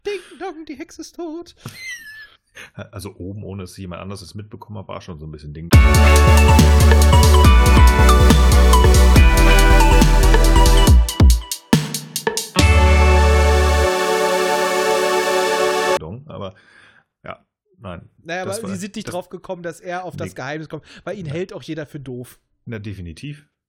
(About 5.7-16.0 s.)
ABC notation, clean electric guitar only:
X:1
M:4/4
L:1/16
Q:1/4=140
K:D
V:1 name="Clean electric guitar"
[A,DFc]3 [A,DFc]12- [A,DFc] | [A,DFB]3 [A,DFB]12- [A,DFB] | [G,DEB]3 [G,DEB]12- [G,DEB] | z16 |
[F,DA]16- | [F,DA]16 |]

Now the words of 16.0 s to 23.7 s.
Dong, aber ja, nein. Naja, aber war, sie sind nicht das, drauf gekommen, dass er auf das nee. Geheimnis kommt, weil ihn ja. hält auch jeder für doof. Na, definitiv.